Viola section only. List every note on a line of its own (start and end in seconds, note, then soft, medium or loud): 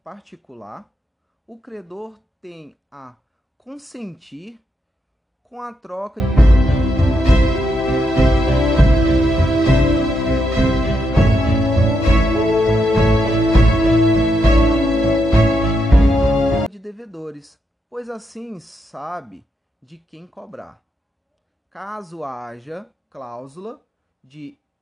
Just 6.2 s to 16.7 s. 6.39 6.66 C5 medium
6.69 6.77 C5 medium
7.00 7.08 C5 soft
7.29 7.56 C5 medium
7.88 7.96 C5 medium
8.17 8.45 C5 medium
8.47 8.55 C5 medium
8.77 9.05 C5 medium
9.08 9.16 C5 soft
9.37 9.45 C5 soft
9.67 9.95 C5 medium
10.28 10.36 C5 medium
10.57 10.84 C5 medium
10.87 10.95 C5 medium
11.16 11.44 C#5 medium
11.46 11.54 E5 medium
11.76 11.84 C#5 soft
12.07 12.35 C#5 medium
12.68 12.76 C#5 soft
12.96 13.23 C#5 medium
13.27 13.35 E5 medium
13.55 13.82 C#5 medium
13.87 13.95 E5 soft
14.15 14.23 C#5 soft
14.45 14.72 C#5 medium
15.04 15.12 C#5 medium
15.34 15.61 C#5 medium
15.63 15.71 E5 medium
15.92 16.19 G#4 medium
16.21 16.29 G#4 soft
16.50 16.58 G#4 soft